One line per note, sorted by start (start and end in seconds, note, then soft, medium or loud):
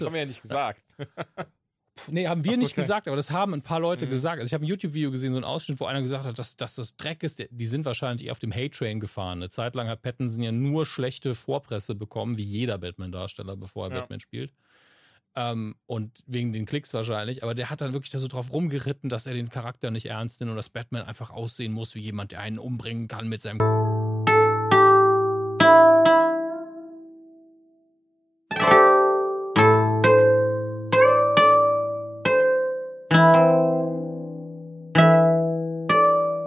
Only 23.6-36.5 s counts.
23.60 26.06 A2 medium
23.60 23.93 G4 medium
23.60 23.82 A4 medium
23.82 23.93 G#4 medium
23.93 24.26 G4 medium
24.27 26.47 A4 medium
24.71 27.07 G4 medium
25.60 26.05 E4 medium
26.05 26.51 E4 medium
26.51 26.64 F4 medium
26.64 26.77 E4 medium
26.77 26.90 F4 medium
26.90 28.66 E4 medium
28.51 29.96 A5 soft
28.56 30.32 E5 soft
28.56 30.12 G5 soft
28.61 30.03 C5 medium
28.61 30.46 D5 medium
28.67 31.07 G4 medium
28.67 29.58 A4 medium
29.56 32.21 A2 medium
29.56 31.78 A4 medium
30.04 32.02 C5 loud
30.92 31.36 D5 loud
31.37 33.22 D5 loud
32.25 34.24 C5 medium
33.11 34.94 E3 medium
33.11 33.83 E4 medium
33.34 35.20 C4 soft
33.83 33.99 D#4 medium
33.99 35.75 D4 medium
34.95 36.47 E3 medium
34.95 36.47 E5 medium
35.89 36.47 D5 medium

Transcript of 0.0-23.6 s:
Das haben wir ja nicht gesagt. Nee, haben wir so, nicht okay. gesagt, aber das haben ein paar Leute Mhm. gesagt. Also ich habe ein YouTube-Video gesehen, so ein Ausschnitt, wo einer gesagt hat, dass, dass das Dreck ist. Die sind wahrscheinlich eher auf dem Hate-Train gefahren. Eine Zeit lang hat Pattinson ja nur schlechte Vorpresse bekommen, wie jeder Batman-Darsteller, bevor er Ja. Batman spielt. Ähm, und wegen den Klicks wahrscheinlich. Aber der hat dann wirklich da so drauf rumgeritten, dass er den Charakter nicht ernst nimmt und dass Batman einfach aussehen muss wie jemand, der einen umbringen kann mit seinem